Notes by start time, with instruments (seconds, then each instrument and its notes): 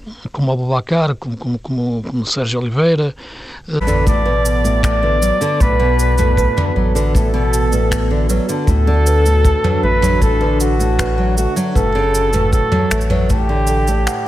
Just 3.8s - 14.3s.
Already playing: analog synth bass A1, ambient pad B3 F#4 A4 D5, flugelhorn B4, celesta B4
3.87 nylon-string guitar D3, mid tom, cabasa
4.06 nylon-string guitar A2, flugelhorn D5, kick, cabasa
4.25 nylon-string guitar B2, celesta B4
4.45 cabasa
4.64 nylon-string guitar A2, cabasa
4.83 flugelhorn D5, finger snap, kick, cabasa
5.03 nylon-string guitar D3, celesta B4
5.22 nylon-string guitar F#3, cabasa
5.41 nylon-string guitar D3, cabasa
5.60 analog synth bass B1, nylon-string guitar A2, flugelhorn B4, celesta B4, kick, cabasa
5.79 nylon-string guitar B2
5.99 cabasa
6.18 nylon-string guitar A2, mid tom, cabasa
6.37 celesta B4, kick, cabasa
6.57 nylon-string guitar D3, mid tom
6.76 analog synth bass A1, nylon-string guitar F#3
6.95 nylon-string guitar D3, celesta B4, cabasa
7.14 nylon-string guitar A2, flugelhorn A4, kick, cabasa
7.34 nylon-string guitar B2
7.53 cabasa
7.72 nylon-string guitar A2, celesta B4, cabasa
7.91 finger snap, kick, cabasa
8.11 nylon-string guitar D3
8.30 nylon-string guitar F#3, celesta B4, cabasa
8.49 nylon-string guitar D3, cabasa
8.67 analog synth bass D2, nylon-string guitar A2, ambient pad D3 D4 F#4, flugelhorn A4, kick, cabasa
8.87 nylon-string guitar D3
9.06 celesta B4, cabasa
9.26 nylon-string guitar A2, cabasa
9.45 kick, cabasa
9.64 nylon-string guitar F#3, celesta B4, mid tom
9.83 analog synth bass A1, nylon-string guitar A3, flugelhorn B4
10.02 nylon-string guitar F#3, mid tom, cabasa
10.22 nylon-string guitar A2, flugelhorn A4, kick, cabasa
10.41 nylon-string guitar D3, celesta B4
10.60 flugelhorn F#4, cabasa
10.79 nylon-string guitar A2, cabasa
10.99 celesta B4, finger snap, kick, cabasa
11.18 nylon-string guitar F#3
11.37 nylon-string guitar A3, flugelhorn F#4, cabasa
11.56 nylon-string guitar F#3, cabasa
11.75 analog synth bass F#1, nylon-string guitar A2, ambient pad F#3 F#4 C#5, flugelhorn A4, celesta B4, kick, cabasa
11.95 nylon-string guitar C#3
12.15 cabasa
12.33 nylon-string guitar A2, celesta B4, mid tom, cabasa
12.53 flugelhorn A4, kick, cabasa
12.72 nylon-string guitar F#3, mid tom
12.91 analog synth bass A1, nylon-string guitar A3, finger snap, cabasa
13.01 cabasa
13.10 nylon-string guitar F#3, celesta B4, mid tom
13.29 nylon-string guitar A2, ambient pad A3 E4 G4 D5, flugelhorn G4, kick, cabasa
13.49 nylon-string guitar D3
13.67 celesta A4, cabasa
13.87 nylon-string guitar A2, cabasa
14.07 celesta F#5, finger snap, cabasa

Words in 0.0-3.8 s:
como Abubacar, como, como, como, como Sérgio Oliveira,